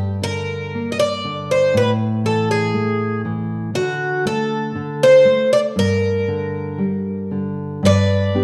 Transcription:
Already playing: nylon-string guitar G2
0.22 nylon-string guitar D3, twelve-string acoustic guitar A#4
0.75 nylon-string guitar A#3
0.92 twelve-string acoustic guitar D#5
0.99 twelve-string acoustic guitar D5
1.25 nylon-string guitar D3
1.51 twelve-string acoustic guitar C5
1.74 nylon-string guitar A2, twelve-string acoustic guitar B4
2.24 nylon-string guitar E3, twelve-string acoustic guitar A4
2.51 twelve-string acoustic guitar G#4
2.74 nylon-string guitar A3
3.25 nylon-string guitar E3
3.74 nylon-string guitar D3, twelve-string acoustic guitar F#4
4.25 nylon-string guitar A3, twelve-string acoustic guitar A4
4.75 nylon-string guitar D3
5.03 twelve-string acoustic guitar C5
5.25 nylon-string guitar A3
5.53 twelve-string acoustic guitar D5
5.76 nylon-string guitar G2, twelve-string acoustic guitar A#4
6.28 nylon-string guitar D3
6.78 nylon-string guitar G3
7.31 nylon-string guitar D3
7.83 nylon-string guitar G2, twelve-string acoustic guitar B4 D5
8.34 nylon-string guitar B3 D4 G4

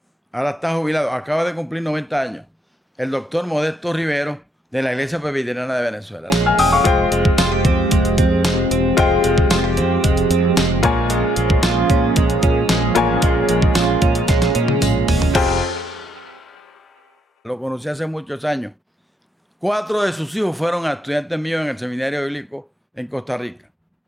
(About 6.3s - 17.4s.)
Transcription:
Already playing: grand piano A#2 F4 A#4 C#5 G#5, analog synth pad F3 A#3 C#4 G#4, clean electric guitar C#4 F4
6.32 fretless electric bass A#1, clean electric guitar G#3, snare, closed hi-hat, tambourine
6.46 grand piano G#5 F6
6.58 fretless electric bass E1, clean electric guitar C#4, grand piano G5 D#6, open hi-hat
6.72 grand piano F5 C#6
6.84 fretless electric bass F1, analog synth pad F3 G#3 C4 G4, clean electric guitar G#3, grand piano G#3 F4 C5 G5, kick, closed hi-hat
7.11 fretless electric bass F1, clean electric guitar G#3, closed hi-hat
7.25 kick
7.38 fretless electric bass F1, clean electric guitar F4, snare, closed hi-hat, tambourine
7.52 clean electric guitar G4
7.64 fretless electric bass F2, clean electric guitar C4, kick, closed hi-hat
7.91 fretless electric bass F1, clean electric guitar G#3, kick, closed hi-hat
8.05 closed hi-hat
8.18 fretless electric bass F2, clean electric guitar C4, kick, closed hi-hat
8.44 fretless electric bass F1, clean electric guitar G#3, snare, closed hi-hat, tambourine
8.71 fretless electric bass E1, clean electric guitar C4, closed hi-hat
8.97 fretless electric bass F1, grand piano G#3 F4 C5 G5, clean electric guitar G#3, kick, closed hi-hat
9.24 fretless electric bass F1, clean electric guitar G#3, closed hi-hat
9.38 kick
9.50 fretless electric bass F1, clean electric guitar F4, snare, closed hi-hat, tambourine
9.64 clean electric guitar G4
9.77 fretless electric bass F2, clean electric guitar C4, closed hi-hat
10.04 fretless electric bass F1, clean electric guitar G#3, kick, closed hi-hat
10.17 closed hi-hat
10.30 fretless electric bass F2, clean electric guitar C4, closed hi-hat
10.57 fretless electric bass F1, clean electric guitar G#3, snare, closed hi-hat, tambourine
10.83 fretless electric bass A#1, grand piano A#2 F4 A#4 C#5 G#5, clean electric guitar G#3, analog synth pad A#3 C#4 G#4, kick, closed hi-hat
11.10 clean electric guitar G#3, closed hi-hat
11.36 fretless electric bass A#1, clean electric guitar G#3, closed hi-hat
11.50 kick
11.63 fretless electric bass A#1, clean electric guitar F4, snare, closed hi-hat, tambourine
11.90 fretless electric bass A#2, clean electric guitar C#4, kick, closed hi-hat
12.16 fretless electric bass A#1, clean electric guitar G#3, kick, closed hi-hat
12.30 closed hi-hat
12.43 fretless electric bass A#2, clean electric guitar C#4, kick, closed hi-hat
12.69 fretless electric bass A#1, clean electric guitar G#3, snare, closed hi-hat, tambourine
12.95 fretless electric bass A1, grand piano A#2 F4 A#4 C#5 G#5, clean electric guitar C#4, closed hi-hat
13.22 fretless electric bass A#1, clean electric guitar G#3, kick, closed hi-hat
13.49 fretless electric bass A#1, clean electric guitar G#3, closed hi-hat
13.62 kick
13.75 fretless electric bass A#1, clean electric guitar F4, snare, closed hi-hat, tambourine
14.02 fretless electric bass A#2, clean electric guitar C#4, kick, closed hi-hat
14.15 closed hi-hat
14.28 fretless electric bass A#1, clean electric guitar G#3, kick, snare, closed hi-hat
14.42 snare, closed hi-hat
14.55 fretless electric bass A#2, clean electric guitar C#4, closed hi-hat
14.68 high tom
14.82 fretless electric bass A#1, clean electric guitar G#3, closed hi-hat, mid tom, tambourine
15.08 fretless electric bass E1, clean electric guitar C#4, floor tom, open hi-hat
15.22 floor tom
15.34 fretless electric bass F1, grand piano F2 F4 G#4 C5 G5, clean electric guitar F3 G#3 C4 G4, kick, crash, tambourine

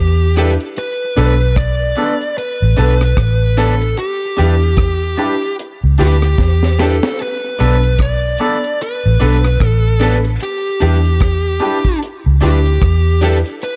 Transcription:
Already playing: fingered electric bass E2, lead electric guitar G4
0.36 upright piano D4 E4 G4, clean electric guitar D4 G4 B4, lead electric guitar A4, cross-stick, closed hi-hat
0.60 closed hi-hat
0.77 lead electric guitar B4, closed hi-hat
1.16 fingered electric bass B1, upright piano B3 D4 A4, clean electric guitar D4 A4 B4, closed hi-hat
1.41 closed hi-hat
1.56 lead electric guitar D5, kick, cross-stick, closed hi-hat
1.96 upright piano B3 D4 A4, clean electric guitar D4 A4 B4, closed hi-hat
2.21 closed hi-hat
2.38 lead electric guitar B4, closed hi-hat
2.62 fingered electric bass A1
2.77 fingered electric bass B1, upright piano B3 D4 A4, clean electric guitar D4 A4 B4, closed hi-hat
3.01 cross-stick, closed hi-hat
3.17 fingered electric bass A1, kick, cross-stick, closed hi-hat
3.57 upright piano B3 D4 A4, clean electric guitar D4 A4 B4, lead electric guitar A4, cross-stick, closed hi-hat
3.80 muted clean electric guitar stroke, closed hi-hat
3.97 lead electric guitar G4, closed hi-hat
4.37 fingered electric bass E2, clean electric guitar D4 G4 B4, upright piano D4 E4 G4, closed hi-hat
4.62 closed hi-hat
4.77 kick, cross-stick, closed hi-hat
5.16 clean electric guitar D4 G4 B4, upright piano D4 E4 G4, closed hi-hat
5.42 closed hi-hat
5.59 closed hi-hat
5.84 fingered electric bass C#2
5.98 fingered electric bass D2, upright piano D4 E4 G4, clean electric guitar D4 G4 B4, lead electric guitar G4, closed hi-hat
6.22 cross-stick, closed hi-hat
6.38 fingered electric bass E2, kick, snare
6.63 snare
6.79 upright piano D4 E4 G4, clean electric guitar D4 G4 B4, lead electric guitar A4, snare
7.03 snare
7.19 lead electric guitar B4, closed hi-hat
7.59 fingered electric bass B1, upright piano B3 D4 A4, clean electric guitar D4 A4 B4, closed hi-hat
7.83 closed hi-hat
7.98 lead electric guitar D5, kick, cross-stick, closed hi-hat
8.38 upright piano B3 D4 A4, clean electric guitar D4 A4 B4, closed hi-hat
8.64 closed hi-hat
8.82 lead electric guitar B4, closed hi-hat
9.06 fingered electric bass A1
9.20 fingered electric bass B1, upright piano B3 D4 A4, clean electric guitar D4 A4 B4, closed hi-hat
9.44 cross-stick, closed hi-hat
9.60 fingered electric bass A1, kick, cross-stick, closed hi-hat
9.67 lead electric guitar A4
10.00 upright piano B3 D4 A4, clean electric guitar D4 A4 B4, lead electric guitar A4, cross-stick, closed hi-hat
10.24 muted clean electric guitar stroke, closed hi-hat
10.40 lead electric guitar G4, closed hi-hat
10.80 fingered electric bass E2, clean electric guitar D4 G4 B4, upright piano D4 E4 G4, closed hi-hat
11.05 closed hi-hat
11.20 kick, cross-stick, closed hi-hat
11.60 clean electric guitar D4 G4 B4, upright piano D4 E4 G4, closed hi-hat
11.85 kick, closed hi-hat
12.03 closed hi-hat
12.26 fingered electric bass C#2
12.41 fingered electric bass D2, clean electric guitar D4 G4 B4, upright piano D4 E4 G4, lead electric guitar G4, closed hi-hat
12.66 closed hi-hat
12.82 fingered electric bass E2, kick, cross-stick, closed hi-hat
13.21 clean electric guitar D4 G4 B4, upright piano D4 E4 G4, lead electric guitar A4, closed hi-hat
13.46 closed hi-hat
13.62 lead electric guitar B4, closed hi-hat

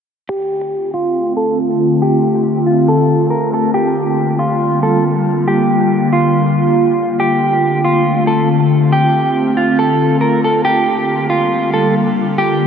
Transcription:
0.29 ambient pad D3 A3 C4 F4, clean electric guitar G4
0.94 clean electric guitar F4
1.37 clean electric guitar A4
2.02 clean electric guitar G4
2.66 clean electric guitar F4
2.88 clean electric guitar A4
3.30 clean electric guitar A#4
3.54 clean electric guitar A4
3.74 ambient pad G3 A#3 F4, clean electric guitar G4
4.39 clean electric guitar F4
4.83 clean electric guitar A4
5.48 clean electric guitar G4
6.13 clean electric guitar F4
7.20 ambient pad A3 C4, clean electric guitar G4
7.84 clean electric guitar F4
8.27 clean electric guitar A4
8.93 clean electric guitar G4
9.57 clean electric guitar F4
9.79 clean electric guitar A4
10.21 clean electric guitar A#4
10.44 clean electric guitar A4
10.65 ambient pad D3 G3 A#3, clean electric guitar G4
11.30 clean electric guitar F4
11.74 clean electric guitar A4
12.38 clean electric guitar G4

